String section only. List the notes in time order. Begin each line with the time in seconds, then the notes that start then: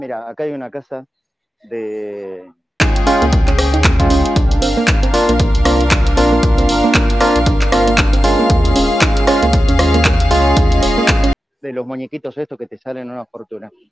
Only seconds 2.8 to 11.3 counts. Already playing: C#4 G#4 F5
4.36 D4
4.56 A#4
4.66 F5
8.50 C#4
8.61 G#4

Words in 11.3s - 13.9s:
de los muñequitos estos que te salen una fortuna.